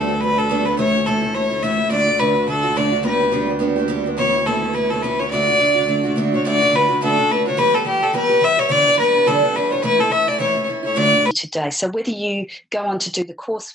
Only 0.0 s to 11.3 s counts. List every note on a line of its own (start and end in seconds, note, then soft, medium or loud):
0.00 1.91 D2 medium
0.00 0.22 A4 medium
0.09 0.21 A3 soft
0.09 0.22 B3 soft
0.09 0.21 D4 soft
0.21 0.37 G3 soft
0.21 0.38 A3 medium
0.21 0.37 B3 medium
0.21 0.35 D4 medium
0.21 0.39 B4 loud
0.36 0.49 A3 soft
0.36 0.50 B3 medium
0.36 0.49 D4 medium
0.36 0.67 A4 medium
0.49 0.66 G3 medium
0.49 0.66 A3 medium
0.49 0.66 B3 medium
0.49 0.64 D4 medium
0.65 0.78 A3 soft
0.65 0.78 B3 soft
0.65 0.77 D4 medium
0.65 0.78 B4 medium
0.77 0.94 A2 medium
0.77 0.94 E3 medium
0.77 0.94 A3 medium
0.77 0.93 C#4 medium
0.77 0.92 E4 medium
0.77 1.08 C#5 loud
0.93 1.06 A3 soft
0.93 1.06 C#4 soft
0.93 1.06 E4 soft
1.06 1.22 A2 medium
1.06 1.22 E3 medium
1.06 1.23 A3 medium
1.06 1.22 C#4 medium
1.06 1.20 E4 medium
1.06 1.36 A4 medium
1.21 1.33 A3 soft
1.21 1.34 C#4 soft
1.21 1.34 E4 medium
1.33 1.50 E3 medium
1.33 1.51 A3 medium
1.33 1.50 C#4 medium
1.33 1.49 E4 medium
1.33 1.64 C#5 medium
1.50 1.63 A3 soft
1.50 1.63 C#4 medium
1.50 1.62 E4 medium
1.62 1.79 A2 medium
1.62 1.79 E3 medium
1.62 1.79 A3 medium
1.62 1.78 C#4 medium
1.62 1.76 E4 medium
1.62 1.91 E5 medium
1.77 1.90 A3 soft
1.77 1.91 C#4 soft
1.77 1.90 E4 medium
1.90 2.06 D2 medium
1.90 6.48 D2 medium
1.90 2.07 A2 medium
1.90 2.07 D3 medium
1.90 2.07 A3 medium
1.90 2.06 D4 medium
1.90 2.05 F#4 medium
1.90 2.21 D5 loud
2.06 2.18 D3 soft
2.06 2.19 A3 soft
2.06 2.19 D4 soft
2.06 2.19 F#4 soft
2.19 2.35 D2 medium
2.19 2.36 A2 medium
2.19 2.36 D3 medium
2.19 2.35 A3 medium
2.19 2.34 D4 medium
2.19 2.32 F#4 medium
2.19 2.48 B4 medium
2.33 2.45 D3 soft
2.33 2.46 A3 soft
2.33 2.48 D4 soft
2.33 2.47 F#4 soft
2.47 2.63 D3 medium
2.47 2.64 A3 medium
2.47 2.63 D4 medium
2.47 2.62 F#4 medium
2.47 2.79 A4 medium
2.63 2.75 D3 soft
2.63 2.76 A3 soft
2.63 2.76 D4 soft
2.63 2.76 F#4 medium
2.75 2.92 D2 medium
2.75 2.92 A2 medium
2.75 2.93 D3 medium
2.75 2.92 A3 medium
2.75 2.91 D4 medium
2.75 2.90 F#4 medium
2.75 3.05 D5 medium
2.91 3.03 D3 soft
2.91 3.03 A3 soft
2.91 3.03 D4 soft
2.91 3.04 F#4 medium
3.03 3.20 G3 medium
3.03 3.20 B3 medium
3.03 3.20 D4 medium
3.03 3.18 G4 medium
3.03 3.46 B4 medium
3.19 3.31 B3 soft
3.19 3.32 D4 soft
3.19 3.32 G4 soft
3.32 3.48 G3 medium
3.32 3.49 B3 medium
3.32 3.48 D4 medium
3.32 3.46 G4 medium
3.47 3.59 B3 soft
3.47 3.60 D4 soft
3.47 3.60 G4 medium
3.59 3.76 G3 medium
3.59 3.77 B3 medium
3.59 3.77 D4 medium
3.59 3.75 G4 medium
3.76 3.87 B3 soft
3.76 3.88 D4 medium
3.76 3.88 G4 medium
3.88 4.05 G3 medium
3.88 4.05 B3 medium
3.88 4.05 D4 medium
3.88 4.03 G4 medium
4.04 4.17 B3 soft
4.04 4.18 D4 medium
4.04 4.17 G4 soft
4.17 4.34 A2 medium
4.17 4.34 E3 medium
4.17 4.34 B3 medium
4.17 4.34 C#4 medium
4.17 4.32 E4 medium
4.17 4.48 C#5 loud
4.33 4.46 B3 soft
4.33 4.46 C#4 soft
4.33 4.46 E4 soft
4.46 4.62 A2 medium
4.46 4.63 E3 medium
4.46 4.63 B3 medium
4.46 4.63 C#4 medium
4.46 4.61 E4 medium
4.46 4.76 A4 medium
4.62 4.74 B3 soft
4.62 4.74 C#4 soft
4.62 4.75 E4 soft
4.73 4.90 E3 medium
4.73 4.91 B3 medium
4.73 4.91 C#4 medium
4.73 4.89 E4 medium
4.73 4.92 B4 medium
4.90 5.03 B3 soft
4.90 5.03 C#4 medium
4.90 5.03 E4 medium
4.90 5.04 A4 medium
5.02 5.19 A2 medium
5.02 5.19 E3 medium
5.02 5.20 B3 medium
5.02 5.20 C#4 medium
5.02 5.18 E4 medium
5.02 5.21 B4 medium
5.19 5.33 B3 soft
5.19 5.33 C#4 soft
5.19 5.32 E4 soft
5.19 5.30 C#5 medium
5.30 5.48 D2 medium
5.30 5.48 A2 medium
5.30 5.48 D3 medium
5.30 5.49 A3 medium
5.30 5.47 D4 medium
5.30 5.46 F#4 medium
5.30 6.12 D5 loud
5.48 5.59 D3 soft
5.48 5.60 A3 soft
5.48 5.59 D4 soft
5.48 5.60 F#4 medium
5.59 5.76 D2 medium
5.59 5.76 A2 medium
5.59 5.76 D3 medium
5.59 5.76 A3 medium
5.59 5.75 D4 medium
5.59 5.73 F#4 medium
5.74 5.85 D3 soft
5.74 5.87 A3 medium
5.74 5.88 D4 medium
5.74 5.87 F#4 soft
5.86 6.03 D3 medium
5.86 6.04 A3 medium
5.86 6.03 D4 medium
5.86 6.02 F#4 medium
6.03 6.16 D3 soft
6.03 6.16 A3 medium
6.03 6.16 D4 medium
6.03 6.16 F#4 medium
6.16 6.32 D2 medium
6.16 6.32 A2 medium
6.16 6.33 D3 medium
6.16 6.33 A3 medium
6.16 6.32 D4 medium
6.16 6.31 F#4 medium
6.32 6.44 D3 soft
6.32 6.45 A3 soft
6.32 6.45 D4 medium
6.32 6.44 F#4 medium
6.32 6.45 C#5 medium
6.45 6.61 D2 medium
6.45 6.61 A2 medium
6.45 6.61 D3 medium
6.45 6.61 A3 medium
6.45 6.60 D4 medium
6.45 6.58 F#4 loud
6.45 6.77 D5 loud
6.59 6.70 D3 soft
6.59 6.71 A3 medium
6.59 6.72 D4 medium
6.59 6.72 F#4 medium
6.71 6.88 D3 medium
6.71 6.89 A3 medium
6.71 6.88 D4 medium
6.71 6.87 F#4 medium
6.75 7.02 B4 loud
6.88 7.01 D3 soft
6.88 7.01 A3 medium
6.88 7.01 D4 soft
6.88 7.00 F#4 medium
7.01 7.17 D2 medium
7.01 7.17 A2 medium
7.01 7.18 D3 medium
7.01 7.18 A3 medium
7.01 7.18 D4 loud
7.01 7.16 F#4 medium
7.01 7.33 A4 loud
7.18 7.28 D3 soft
7.18 7.29 A3 medium
7.18 7.30 D4 medium
7.18 7.29 F#4 medium
7.29 7.45 D3 medium
7.29 7.46 A3 medium
7.29 7.46 D4 medium
7.29 7.44 F#4 medium
7.29 7.46 B4 loud
7.46 7.57 D3 soft
7.46 7.58 A3 medium
7.46 7.58 D4 medium
7.46 7.58 F#4 medium
7.46 7.60 C#5 medium
7.57 7.73 E3 medium
7.57 7.74 G3 medium
7.57 7.74 B3 medium
7.57 7.72 G4 medium
7.57 7.76 B4 loud
7.73 7.85 G3 soft
7.73 7.86 B3 soft
7.73 7.85 G4 medium
7.73 7.86 A4 medium
7.85 8.01 E3 medium
7.85 8.02 G3 medium
7.85 8.01 B3 medium
7.85 8.04 G4 medium
7.85 8.00 G4 medium
8.01 8.12 G3 soft
8.01 8.13 B3 medium
8.01 8.13 G4 medium
8.01 8.14 A4 medium
8.13 8.29 E3 medium
8.13 8.30 G3 medium
8.13 8.30 B3 medium
8.13 8.28 G4 medium
8.13 8.46 B4 loud
8.29 8.40 G3 medium
8.29 8.42 B3 medium
8.29 8.42 G4 medium
8.41 8.57 E3 medium
8.41 8.58 G3 medium
8.41 8.57 B3 medium
8.41 8.61 E5 loud
8.57 8.69 G3 medium
8.57 8.69 B3 soft
8.57 8.69 G4 medium
8.57 8.73 C#5 loud
8.69 8.85 G2 medium
8.69 8.85 D3 medium
8.69 8.86 E3 medium
8.69 8.86 G3 medium
8.69 8.85 B3 medium
8.69 8.84 D4 loud
8.69 8.99 D5 loud
8.85 8.96 E3 soft
8.85 8.97 G3 medium
8.85 8.98 B3 soft
8.85 8.98 D4 medium
8.97 9.13 E3 medium
8.97 9.14 G3 medium
8.97 9.14 B3 medium
8.97 9.13 D4 medium
8.97 9.28 B4 loud
9.14 9.26 E3 soft
9.14 9.26 G3 soft
9.14 9.27 B3 medium
9.14 9.26 D4 soft
9.26 9.42 G2 medium
9.26 9.42 D3 medium
9.26 9.43 E3 medium
9.26 9.43 G3 medium
9.26 9.42 B3 medium
9.26 9.41 D4 medium
9.26 9.57 A4 loud
9.42 9.54 E3 soft
9.42 9.55 G3 medium
9.42 9.55 B3 medium
9.42 9.54 D4 medium
9.55 9.71 E3 medium
9.55 9.71 G3 medium
9.55 9.71 B3 medium
9.55 9.69 D4 medium
9.55 9.73 B4 medium
9.71 9.82 E3 soft
9.71 9.83 G3 medium
9.71 9.83 B3 medium
9.71 9.83 D4 medium
9.71 9.83 C#5 medium
9.83 9.98 A2 medium
9.83 9.99 E3 medium
9.83 9.99 A3 medium
9.83 9.99 C#4 medium
9.83 9.97 E4 medium
9.83 10.02 B4 loud
9.98 10.10 A3 soft
9.98 10.11 C#4 medium
9.98 10.11 E4 medium
9.98 10.13 A4 loud
10.10 10.26 E3 medium
10.10 10.27 A3 medium
10.10 10.27 C#4 medium
10.10 10.26 E4 medium
10.10 10.29 E5 loud
10.27 10.39 A3 soft
10.27 10.39 C#4 medium
10.27 10.39 E4 soft
10.27 10.39 D5 loud
10.39 10.55 A2 medium
10.39 10.55 E3 medium
10.39 10.55 A3 medium
10.39 10.55 C#4 medium
10.39 10.53 E4 medium
10.39 10.65 C#5 medium
10.54 10.67 A3 medium
10.54 10.67 C#4 soft
10.54 10.67 E4 medium
10.67 10.83 E3 medium
10.67 10.83 A3 medium
10.67 10.83 C#4 medium
10.67 10.82 E4 medium
10.83 10.95 A3 soft
10.83 10.96 C#4 soft
10.83 10.95 E4 medium
10.83 10.99 C#5 loud
10.95 11.11 D2 medium
10.95 11.11 A2 medium
10.95 11.11 D3 medium
10.95 11.12 A3 medium
10.95 11.12 D4 loud
10.95 11.10 F#4 loud
10.95 11.27 D5 loud
11.12 11.22 D3 soft
11.12 11.23 A3 soft
11.12 11.24 D4 medium
11.12 11.23 F#4 medium
11.23 11.31 D3 medium
11.23 11.31 A3 medium
11.23 11.31 D4 medium
11.23 11.31 F#4 medium
11.23 11.31 B4 loud